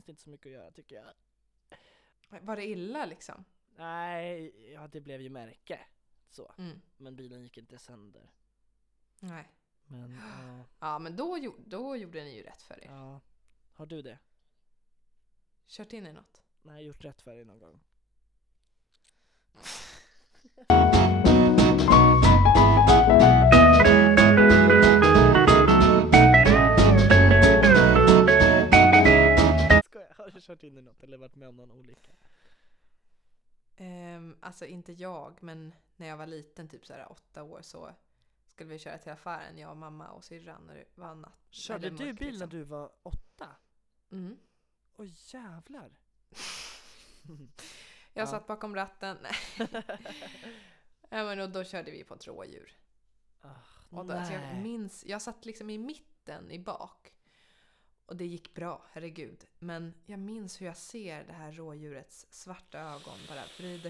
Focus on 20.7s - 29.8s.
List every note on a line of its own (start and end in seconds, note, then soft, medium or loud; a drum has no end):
20.70 20.92 E2 medium
20.70 20.81 C#3 medium
20.70 20.81 E3 medium
20.70 21.21 G#3 medium
20.70 20.81 A#3 medium
20.70 21.22 A#3 medium
20.70 20.81 C#4 medium
20.70 21.22 E4 medium
20.70 20.82 F#4 medium
20.70 21.56 F#5 loud
20.93 21.24 F#2 medium
20.93 21.04 C#3 medium
20.93 21.04 E3 medium
20.93 21.04 A#3 medium
20.93 21.04 C#4 medium
20.93 21.04 F#4 medium
20.93 snare medium
20.93 hi-hat pedal medium
21.24 21.44 D#2 medium
21.24 21.46 B2 medium
21.24 21.88 F#3 medium
21.24 21.46 F#3 medium
21.24 21.89 B3 medium
21.24 21.46 B3 medium
21.24 21.89 D#4 medium
21.24 21.47 D#4 medium
21.24 21.47 F#4 medium
21.24 brush sweep medium
21.24 snare medium
21.45 muted upright bass stroke soft
21.58 21.89 C#2 medium
21.58 21.69 B2 medium
21.58 21.69 F#3 medium
21.58 21.69 B3 medium
21.58 21.69 D#4 medium
21.58 21.69 F#4 medium
21.58 snare medium
21.58 hi-hat pedal medium
21.78 snare soft
21.88 22.22 B1 medium
21.88 22.11 B2 medium
21.88 22.08 F#3 medium
21.88 22.11 F#3 medium
21.88 22.08 B3 soft
21.88 22.11 B3 medium
21.88 22.09 D#4 medium
21.88 22.11 D#4 medium
21.88 22.11 F#4 medium
21.88 21.90 C6 medium
21.88 brush sweep medium
21.88 snare soft
21.92 22.23 C#6 loud
22.22 22.54 F#1 medium
22.22 22.33 B2 medium
22.22 22.34 F#3 medium
22.22 22.34 B3 medium
22.22 22.34 D#4 medium
22.22 22.34 F#4 medium
22.22 22.43 B5 medium
22.22 snare medium
22.22 hi-hat pedal medium
22.45 22.56 G#5 loud
22.55 22.87 G#1 medium
22.55 22.76 E3 medium
22.55 22.76 B3 medium
22.55 22.76 E4 medium
22.55 22.76 G#4 medium
22.55 22.76 B5 loud
22.55 brush sweep medium
22.55 snare medium
22.77 22.88 G#5 medium
22.87 23.19 A1 loud
22.87 22.98 E3 medium
22.87 22.99 B3 medium
22.87 22.99 E4 medium
22.87 22.99 G#4 medium
22.87 23.08 F#5 medium
22.87 snare medium
22.87 hi-hat pedal medium
23.07 23.27 G#3 medium
23.07 23.27 B3 medium
23.07 23.27 E4 medium
23.07 23.21 E5 loud
23.19 23.51 B1 medium
23.19 23.40 E3 medium
23.19 23.40 B3 medium
23.19 23.41 E4 medium
23.19 23.41 G#4 medium
23.19 23.41 F#5 loud
23.19 brush sweep medium
23.19 snare soft
23.42 23.53 E5 medium
23.52 23.84 D#2 medium
23.52 23.63 E3 medium
23.52 23.63 B3 medium
23.52 23.78 B3 medium
23.52 23.64 E4 medium
23.52 23.64 G#4 medium
23.52 23.80 D#5 loud
23.52 23.85 E5 loud
23.52 snare medium
23.52 hi-hat pedal medium
23.72 snare soft
23.79 23.84 G#3 medium
23.79 23.84 B4 medium
23.84 24.16 E2 medium
23.84 24.05 E3 medium
23.84 24.06 F#3 medium
23.84 24.15 G#3 medium
23.84 24.06 B3 medium
23.84 24.06 E4 medium
23.84 24.06 G#4 medium
23.84 24.16 C#5 medium
23.84 brush sweep soft
23.84 snare soft
24.17 24.36 G#2 medium
24.17 24.28 E3 medium
24.17 24.28 F#3 medium
24.17 24.36 G#3 medium
24.17 24.29 B3 medium
24.17 24.29 E4 medium
24.17 24.29 G#4 medium
24.17 24.38 C#5 medium
24.17 snare medium
24.17 hi-hat pedal medium
24.37 24.80 G#3 medium
24.37 24.68 G#3 medium
24.37 24.80 B3 medium
24.37 24.80 E4 medium
24.37 24.80 F#4 medium
24.37 24.80 G#4 medium
24.37 24.68 B4 loud
24.37 muted upright bass stroke soft
24.49 24.81 F#2 medium
24.49 24.70 E3 medium
24.49 24.70 F#3 medium
24.49 24.71 B3 medium
24.49 24.71 E4 medium
24.49 24.71 G#4 medium
24.49 brush sweep soft
24.49 snare soft
24.70 25.00 G#3 medium
24.70 25.03 B4 medium
24.82 25.14 E2 medium
24.82 24.93 E3 medium
24.82 24.93 F#3 medium
24.82 24.94 B3 medium
24.82 24.94 E4 medium
24.82 24.94 G#4 medium
24.82 snare medium
24.82 hi-hat pedal medium
25.02 25.33 D#3 medium
25.02 25.35 G#4 medium
25.02 snare soft
25.14 25.34 B1 medium
25.14 25.35 B2 medium
25.14 25.35 F#3 medium
25.14 25.35 A3 medium
25.14 25.36 D#4 medium
25.14 25.36 F#4 medium
25.14 brush sweep soft
25.14 snare soft
25.34 25.46 D#3 medium
25.34 25.47 F#4 medium
25.47 25.79 C#2 medium
25.47 25.58 B2 medium
25.47 25.66 D#3 medium
25.47 25.59 F#3 medium
25.47 25.59 A3 medium
25.47 25.59 D#4 medium
25.47 25.59 F#4 medium
25.47 25.67 G#4 medium
25.47 snare medium
25.47 hi-hat pedal medium
25.67 25.98 F#3 medium
25.67 25.79 A3 medium
25.67 25.79 B3 medium
25.67 25.79 D#4 medium
25.67 25.79 F#4 medium
25.67 25.98 A4 loud
25.67 25.79 A4 medium
25.67 snare soft
25.80 26.12 D#2 medium
25.80 26.01 B2 medium
25.80 26.01 F#3 medium
25.80 26.01 A3 medium
25.80 26.01 D#4 medium
25.80 26.01 F#4 medium
25.80 brush sweep medium
25.80 snare soft
26.12 26.44 B1 medium
26.12 26.23 B2 medium
26.12 26.24 F#3 medium
26.12 26.24 A3 medium
26.12 26.24 D#4 medium
26.12 26.34 D#4 medium
26.12 26.24 F#4 medium
26.12 26.34 F#5 medium
26.12 snare medium
26.12 hi-hat pedal medium
26.34 26.45 C#4 medium
26.34 26.45 E5 loud
26.45 26.77 A1 medium
26.45 26.65 C#3 medium
26.45 26.66 F#3 medium
26.45 26.91 A3 medium
26.45 26.66 A3 medium
26.45 26.66 C#4 medium
26.45 26.66 F#4 medium
26.45 26.96 D#5 loud
26.45 brush sweep soft
26.45 snare soft
26.77 27.09 G#1 medium
26.77 26.88 C#3 medium
26.77 26.89 F#3 medium
26.77 26.96 F#3 medium
26.77 26.89 A3 medium
26.77 26.96 A3 medium
26.77 26.96 C#4 medium
26.77 26.89 C#4 medium
26.77 26.89 F#4 medium
26.77 26.96 F#4 medium
26.77 26.96 A4 medium
26.77 snare medium
26.77 hi-hat pedal medium
26.91 27.06 G3 medium
26.96 27.11 C#5 loud
26.96 snare soft
27.09 27.42 F#1 medium
27.09 27.30 C#3 medium
27.09 27.30 F#3 medium
27.09 27.29 A3 medium
27.09 27.31 A3 medium
27.09 27.31 C#4 medium
27.09 27.31 F#4 medium
27.09 27.30 C#5 loud
27.09 brush sweep medium
27.09 snare soft
27.31 27.61 A3 medium
27.31 27.63 C#5 loud
27.42 27.74 A1 medium
27.42 27.53 C#3 medium
27.42 27.53 F#3 medium
27.42 27.60 F#3 medium
27.42 27.60 A3 medium
27.42 27.53 A3 medium
27.42 27.54 C#4 medium
27.42 27.61 C#4 medium
27.42 27.54 F#4 medium
27.42 27.61 F#4 medium
27.42 27.61 G#4 medium
27.42 snare medium
27.42 hi-hat pedal medium
27.62 27.93 F#3 medium
27.62 27.93 B4 loud
27.62 snare soft
27.74 28.06 B1 medium
27.74 27.95 B2 medium
27.74 27.95 F#3 medium
27.74 27.96 A3 medium
27.74 27.96 D#4 medium
27.74 27.96 F#4 medium
27.74 brush sweep medium
27.74 snare soft
27.95 28.25 F#3 medium
27.95 28.29 A4 loud
28.07 28.39 C#2 medium
28.07 28.18 B2 medium
28.07 28.18 F#3 medium
28.07 28.19 A3 medium
28.07 28.19 D#4 medium
28.07 28.19 F#4 medium
28.07 snare medium
28.07 hi-hat pedal medium
28.27 28.58 A3 medium
28.27 28.58 C#5 loud
28.27 snare soft
28.39 28.71 D#2 medium
28.39 28.60 B2 medium
28.39 28.60 F#3 medium
28.39 28.61 A3 medium
28.39 28.61 D#4 medium
28.39 28.61 F#4 medium
28.39 brush sweep medium
28.39 snare soft
28.72 29.04 F#2 medium
28.72 28.83 B2 medium
28.72 28.83 F#3 medium
28.72 28.83 A3 medium
28.72 28.83 D#4 medium
28.72 28.91 D#4 medium
28.72 28.84 F#4 medium
28.72 28.92 F#5 medium
28.72 snare medium
28.72 hi-hat pedal medium
28.92 29.35 G#3 medium
28.92 29.35 C#4 medium
28.92 28.98 D#4 medium
28.92 29.35 D#4 medium
28.92 29.35 E4 medium
28.92 29.35 G#4 medium
28.92 28.98 F#5 loud
28.92 snare soft
29.04 29.36 C#2 medium
29.04 29.25 C#3 medium
29.04 29.25 E3 medium
29.04 29.66 C#4 medium
29.04 29.26 D#4 medium
29.04 29.26 G#4 medium
29.04 29.70 E5 medium
29.04 brush sweep medium
29.04 snare soft
29.37 29.69 D#2 medium
29.37 29.48 C#3 medium
29.37 29.48 E3 medium
29.37 29.48 D#4 medium
29.37 29.49 G#4 medium
29.37 snare medium
29.37 hi-hat pedal medium
29.57 snare soft
29.69 29.81 E2 medium
29.69 29.81 C#3 medium
29.69 29.81 E3 medium
29.69 29.81 G#3 medium
29.69 29.81 D#4 medium
29.69 29.81 G#4 medium
29.69 29.81 D#5 medium
29.69 brush sweep soft
29.69 snare soft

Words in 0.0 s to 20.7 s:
det inte så mycket att göra tycker jag. Var det illa liksom? Nej, ja det blev ju märke. Så. Mm. Men bilen gick inte sönder. Nej. Men ja, Ja, men då, då gjorde ni ju rätt för er. ja. Har du det? Kört in i något? Nej, gjort rätt för dig någon gång? jag